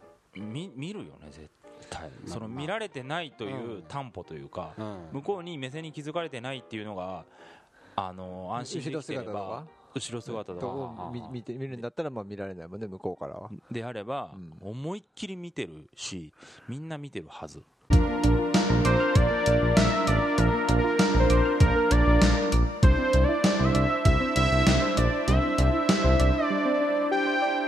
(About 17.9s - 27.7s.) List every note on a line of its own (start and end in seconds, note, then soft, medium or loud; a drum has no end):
17.90 18.01 F3 medium
17.90 22.48 D4 medium
17.90 22.48 F4 medium
17.90 22.48 A#4 medium
17.90 kick loud
17.90 closed hi-hat medium
18.08 18.16 A#3 medium
18.24 18.35 A#1 loud
18.24 18.32 D4 medium
18.24 closed hi-hat medium
18.39 18.47 F4 medium
18.54 18.62 F5 medium
18.54 snare loud
18.54 closed hi-hat medium
18.69 18.81 A#1 loud
18.69 18.77 A#5 medium
18.85 18.96 A#1 loud
18.85 19.17 C5 medium
18.85 18.93 D6 loud
18.85 closed hi-hat medium
19.00 19.08 F6 medium
19.15 19.27 A#1 loud
19.15 19.23 F3 medium
19.15 19.76 D5 loud
19.15 kick medium
19.15 closed hi-hat medium
19.31 19.39 A#3 medium
19.46 19.57 A#1 loud
19.46 19.54 D4 medium
19.46 closed hi-hat medium
19.62 19.73 A#1 medium
19.77 19.88 A#1 loud
19.77 20.09 E5 loud
19.77 19.85 F5 medium
19.77 snare loud
19.77 closed hi-hat medium
19.92 20.00 A#5 medium
20.07 20.19 A1 medium
20.07 20.39 D5 loud
20.07 20.15 D6 medium
20.07 closed hi-hat medium
20.38 20.49 A#1 loud
20.38 20.46 F3 medium
20.38 20.78 A#4 loud
20.38 closed hi-hat medium
20.53 20.61 A#3 medium
20.69 20.80 A#1 medium
20.69 20.77 D4 medium
20.69 closed hi-hat medium
20.79 21.17 A#4 medium
20.84 20.92 F4 medium
20.99 21.07 F5 medium
20.99 snare loud
20.99 closed hi-hat medium
21.14 21.26 A#1 medium
21.14 21.22 A#5 medium
21.20 21.58 C5 medium
21.30 21.41 A#1 loud
21.30 21.38 D6 loud
21.30 closed hi-hat medium
21.45 21.53 F6 medium
21.60 21.72 A#1 loud
21.60 21.68 F3 medium
21.60 21.93 A#4 medium
21.60 kick medium
21.60 closed hi-hat medium
21.76 21.84 A#3 medium
21.91 22.02 A#1 medium
21.91 21.99 D4 medium
21.91 22.52 D5 medium
21.91 closed hi-hat medium
22.06 22.17 A#1 loud
22.22 22.33 A#1 loud
22.22 22.30 F5 medium
22.22 snare loud
22.22 closed hi-hat medium
22.37 22.45 A#5 medium
22.52 22.64 A#1 medium
22.52 22.60 D6 medium
22.52 closed hi-hat medium
22.83 22.94 C2 loud
22.83 22.91 G3 medium
22.83 27.67 D4 medium
22.83 27.67 E4 medium
22.83 27.67 C5 medium
22.83 23.25 C5 loud
22.83 kick loud
22.83 closed hi-hat medium
22.98 23.06 C4 medium
23.13 23.25 C2 loud
23.13 23.21 D4 medium
23.13 closed hi-hat medium
23.24 23.66 D5 loud
23.29 23.37 E4 medium
23.44 23.52 G4 medium
23.44 snare loud
23.44 closed hi-hat medium
23.59 23.71 C2 loud
23.59 23.67 C5 medium
23.64 24.05 E5 loud
23.74 23.86 C2 loud
23.74 23.83 D5 loud
23.74 closed hi-hat medium
23.90 23.98 E5 medium
24.05 24.17 C2 loud
24.05 24.13 G3 medium
24.05 24.34 E5 loud
24.05 kick medium
24.05 closed hi-hat medium
24.20 24.28 C4 medium
24.36 24.47 C2 medium
24.36 24.44 D4 medium
24.36 24.99 E5 loud
24.36 closed hi-hat medium
24.51 24.62 C2 medium
24.66 24.78 C2 loud
24.66 24.74 G4 medium
24.66 snare loud
24.66 closed hi-hat medium
24.82 24.90 C5 medium
24.97 25.08 A#1 medium
24.97 25.05 D5 medium
24.97 25.27 D5 loud
24.97 closed hi-hat medium
25.28 25.39 C2 loud
25.28 25.36 G3 medium
25.28 26.44 E5 loud
25.28 closed hi-hat medium
25.43 25.51 C4 medium
25.58 25.69 C2 loud
25.58 25.66 D4 medium
25.58 closed hi-hat medium
25.74 25.82 E4 medium
25.89 25.97 G4 medium
25.89 snare loud
25.89 closed hi-hat medium
26.04 26.15 C2 medium
26.04 26.12 C5 medium
26.19 26.31 C2 medium
26.19 26.28 D5 loud
26.19 closed hi-hat medium
26.35 26.43 E5 medium
26.44 27.08 D5 loud
26.50 26.58 G3 medium
26.65 26.73 C4 medium
26.81 26.89 D4 medium
27.11 27.19 G4 medium
27.11 27.67 G5 loud
27.27 27.35 C5 medium
27.42 27.50 D5 medium